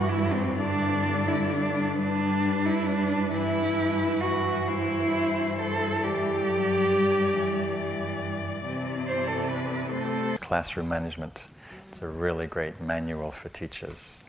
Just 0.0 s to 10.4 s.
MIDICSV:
0, 0, Header, 1, 5, 480
1, 0, Start_track
1, 0, Tempo, 947867
1, 755, Tempo, 907716
1, 1708, Time_signature, 12, 3, 24, 8
1, 3155, Tempo, 867052
1, 5556, End_track
2, 0, Start_track
2, 0, Title_t, "Cello"
2, 0, Program_c, 0, 42
2, 0, Note_on_c, 0, 71, 98
2, 255, Note_off_c, 0, 71, 0
2, 279, Note_on_c, 0, 74, 90
2, 1004, Note_on_c, 0, 71, 87
2, 1012, Note_off_c, 0, 74, 0
2, 2430, Note_on_c, 0, 72, 84
2, 2438, Note_off_c, 0, 71, 0
2, 3153, Note_off_c, 0, 72, 0
2, 3156, Note_on_c, 0, 74, 84
2, 5287, Note_off_c, 0, 74, 0
2, 5311, Note_on_c, 0, 72, 70
2, 5556, Note_off_c, 0, 72, 0
2, 5556, End_track
3, 0, Start_track
3, 0, Title_t, "Cello"
3, 0, Program_c, 1, 42
3, 0, Note_on_c, 1, 66, 104
3, 46, Note_on_c, 1, 64, 114
3, 54, Note_off_c, 1, 66, 0
3, 166, Note_on_c, 1, 60, 105
3, 173, Note_off_c, 1, 64, 0
3, 279, Note_on_c, 1, 62, 125
3, 287, Note_off_c, 1, 60, 0
3, 645, Note_on_c, 1, 64, 105
3, 653, Note_off_c, 1, 62, 0
3, 771, Note_on_c, 1, 62, 106
3, 779, Note_off_c, 1, 64, 0
3, 1009, Note_off_c, 1, 62, 0
3, 1018, Note_on_c, 1, 62, 117
3, 1368, Note_on_c, 1, 64, 115
3, 1376, Note_off_c, 1, 62, 0
3, 1482, Note_on_c, 1, 62, 114
3, 1490, Note_off_c, 1, 64, 0
3, 1712, Note_off_c, 1, 62, 0
3, 1722, Note_on_c, 1, 64, 127
3, 2189, Note_on_c, 1, 66, 115
3, 2197, Note_off_c, 1, 64, 0
3, 2442, Note_on_c, 1, 64, 122
3, 2450, Note_off_c, 1, 66, 0
3, 2919, Note_on_c, 1, 69, 119
3, 2927, Note_off_c, 1, 64, 0
3, 3158, Note_on_c, 1, 67, 108
3, 3166, Note_off_c, 1, 69, 0
3, 4370, Note_off_c, 1, 67, 0
3, 4839, Note_on_c, 1, 72, 110
3, 4950, Note_on_c, 1, 69, 95
3, 4959, Note_off_c, 1, 72, 0
3, 5064, Note_on_c, 1, 71, 84
3, 5072, Note_off_c, 1, 69, 0
3, 5294, Note_off_c, 1, 71, 0
3, 5298, Note_on_c, 1, 69, 97
3, 5556, Note_off_c, 1, 69, 0
3, 5556, End_track
4, 0, Start_track
4, 0, Title_t, "Cello"
4, 0, Program_c, 2, 42
4, 0, Note_on_c, 2, 52, 91
4, 276, Note_on_c, 2, 50, 82
4, 283, Note_off_c, 2, 52, 0
4, 1008, Note_on_c, 2, 55, 93
4, 1016, Note_off_c, 2, 50, 0
4, 1706, Note_off_c, 2, 55, 0
4, 1709, Note_on_c, 2, 52, 86
4, 3133, Note_off_c, 2, 52, 0
4, 3154, Note_on_c, 2, 52, 85
4, 3393, Note_off_c, 2, 52, 0
4, 3400, Note_on_c, 2, 54, 88
4, 3642, Note_on_c, 2, 55, 91
4, 3651, Note_off_c, 2, 54, 0
4, 3877, Note_on_c, 2, 52, 84
4, 3885, Note_off_c, 2, 55, 0
4, 4606, Note_off_c, 2, 52, 0
4, 4608, Note_on_c, 2, 52, 77
4, 5308, Note_on_c, 2, 57, 69
4, 5316, Note_off_c, 2, 52, 0
4, 5556, Note_off_c, 2, 57, 0
4, 5556, End_track
5, 0, Start_track
5, 0, Title_t, "Cello"
5, 0, Program_c, 3, 42
5, 0, Note_on_c, 3, 43, 100
5, 1690, Note_off_c, 3, 43, 0
5, 1709, Note_on_c, 3, 43, 94
5, 4584, Note_off_c, 3, 43, 0
5, 4608, Note_on_c, 3, 48, 85
5, 5556, Note_off_c, 3, 48, 0
5, 5556, End_track
0, 0, End_of_file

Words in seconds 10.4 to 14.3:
Classroom Management. It's a really great manual for teachers.